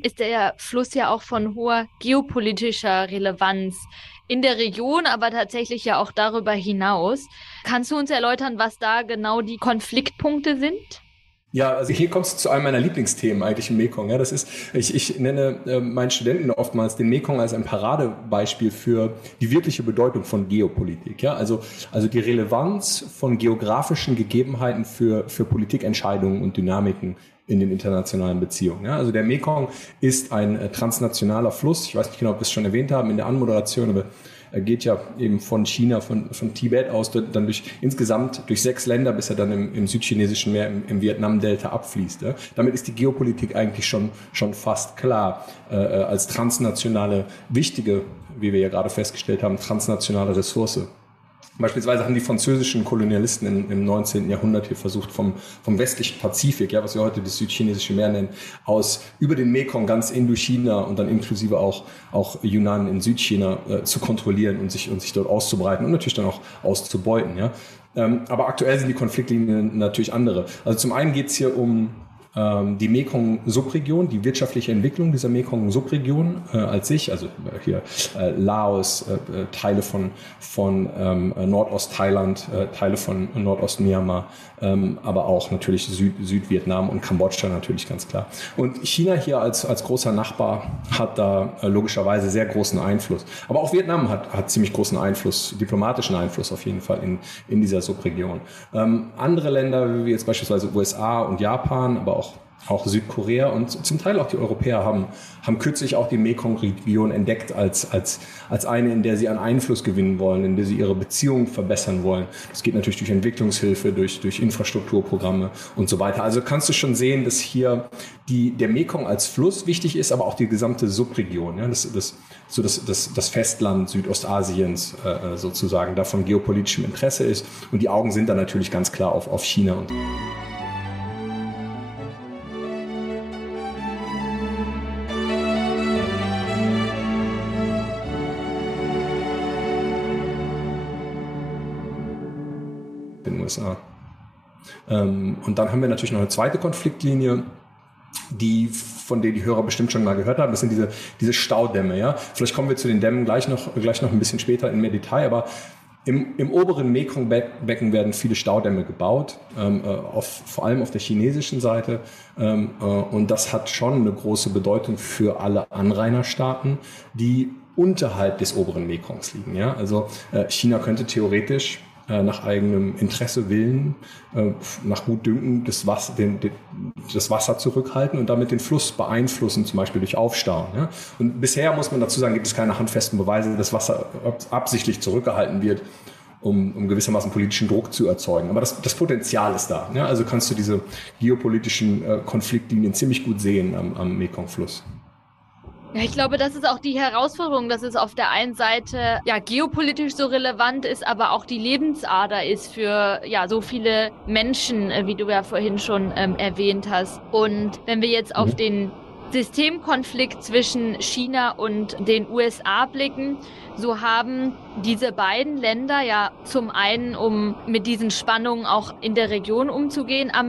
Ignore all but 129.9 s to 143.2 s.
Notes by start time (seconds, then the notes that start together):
Already playing: B1 B2 F#3 D4 F#4 B5
130.17 A1 A2
130.39 F#5
130.61 G1 G2 E3 D4 B4 A5
130.83 G5
131.06 A1 A2 A3 D4 A4 G5
131.51 A2 A3 D4 A4 F#5
131.74 B2
131.97 A1 C#3 A3 C#4 A4 E5
132.09 D5
132.20 B2 B4
132.31 C#5
132.43 D2 D3 A3 F#4 A4 D5
132.65 E5
132.88 A3 F#4 A4 F#5
133.10 E5
133.33 A3 F#4 A4 F#5
133.55 G5
133.77 C#2 A3 E4 A4 A5
134.00 B5
134.21 A3 E4 A4 A5
135.08 D2 A3 F#4 A4 D5
135.31 E5
135.53 A3 F#4 A4 F#5
135.77 E5
135.99 G1 G2 G3 G4 B4 D5
136.23 F#4 G5
136.47 A1 A2 G3 E4 A4 E5
136.71 D5
136.89 A2
136.96 A2 G3 E4 A4 C#5
137.06 A2
137.14 A2
137.22 A2
137.32 A2
137.40 A2
137.48 A2 G3 E4 A4 E5
137.59 A2
137.68 A2
137.77 A2
137.86 A2
138.03 D2 D3 F#3 F#4 A4 F#5
138.11 D3
138.18 D3
138.26 D3
138.33 D3
138.39 D3
138.47 D3
138.53 D3
138.61 D3
138.68 D3
138.75 D3
138.82 D3
138.90 D3
138.97 D3
139.04 D3
139.11 D3
139.18 D3
139.25 D3
139.32 D3
139.40 D3
139.48 D3
139.55 D3
139.63 D3
139.70 D3
139.77 D3
139.84 D3
139.91 D3
139.99 D3
140.06 D3
140.13 D3
140.20 D3
140.28 D3
140.34 D3
140.42 D3
140.49 D3
140.56 D3
140.64 D3
140.71 D3
140.78 D3
140.86 D3
140.93 D3
141.00 D3
141.07 D3
141.14 D3
141.21 D3
141.28 D3
141.35 D3
141.41 D3
141.48 D3
141.56 D3
141.63 D3
141.71 D3
141.78 D3
141.84 D3
141.91 D3
141.98 D3
142.06 D3
142.14 D3
142.21 D3
142.28 D3
142.36 D3
142.43 D3
142.50 D3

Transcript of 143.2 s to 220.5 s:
den USA. Ähm, und dann haben wir natürlich noch eine zweite Konfliktlinie, die von denen die Hörer bestimmt schon mal gehört haben. Das sind diese, diese Staudämme, ja. Vielleicht kommen wir zu den Dämmen gleich noch, gleich noch ein bisschen später in mehr Detail, aber im, im oberen Mekong-Becken werden viele Staudämme gebaut, ähm, äh, auf, vor allem auf der chinesischen Seite. Ähm, äh, und das hat schon eine große Bedeutung für alle Anrainerstaaten, die unterhalb des oberen Mekongs liegen. Ja? Also äh, China könnte theoretisch äh, nach eigenem Interesse, Willen, äh, nach Gutdünken das Wasser, den, den, das Wasser zurückhalten und damit den Fluss beeinflussen, zum Beispiel durch Aufstauen. Ja? Und bisher muss man dazu sagen, gibt es keine handfesten Beweise, dass Wasser absichtlich zurückgehalten wird, um, um gewissermaßen politischen Druck zu erzeugen. Aber das, das Potenzial ist da. Ja? Also kannst du diese geopolitischen äh, Konfliktlinien ziemlich gut sehen am, am Mekong-Fluss. Ja, ich glaube, das ist auch die Herausforderung, dass es auf der einen Seite ja geopolitisch so relevant ist, aber auch die Lebensader ist für ja so viele Menschen, äh, wie du ja vorhin schon ähm, erwähnt hast. Und wenn wir jetzt auf mhm. den Systemkonflikt zwischen China und den USA blicken, so haben diese beiden Länder ja zum einen, um mit diesen Spannungen auch in der Region umzugehen am